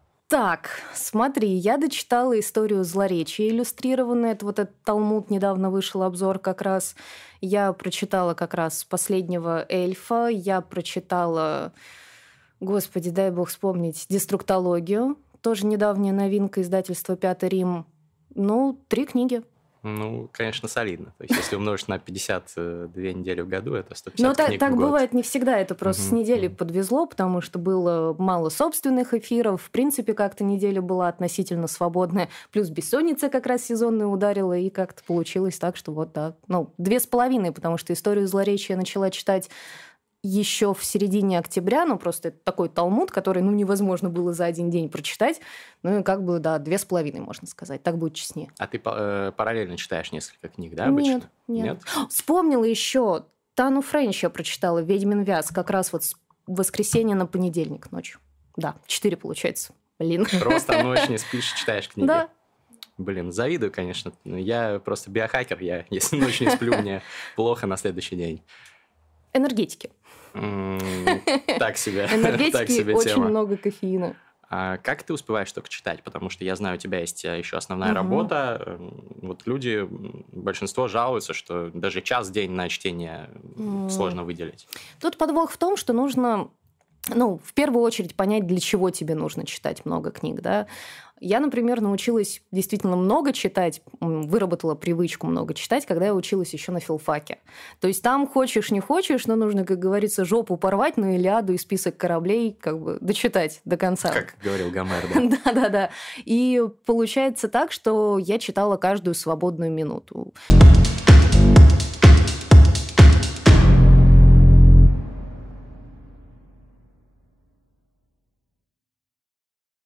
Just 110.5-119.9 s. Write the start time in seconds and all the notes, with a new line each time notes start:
Already playing: F1
110.51 snare, closed hi-hat
110.61 kick, closed hi-hat, ride
110.75 closed hi-hat
110.84 snare, open hi-hat, ride
110.98 closed hi-hat
111.08 kick, snare, closed hi-hat, ride
111.22 snare, closed hi-hat
111.32 G1, open hi-hat, ride
111.56 kick, closed hi-hat
111.70 closed hi-hat
111.80 open hi-hat
111.94 closed hi-hat
112.03 kick, snare, closed hi-hat
112.17 closed hi-hat
112.27 open hi-hat
112.41 closed hi-hat
112.51 kick, closed hi-hat
112.65 closed hi-hat
112.75 open hi-hat
112.89 closed hi-hat
112.99 kick, snare, closed hi-hat
113.13 closed hi-hat
113.23 open hi-hat
113.36 closed hi-hat
113.47 F1, kick, snare, clap, impact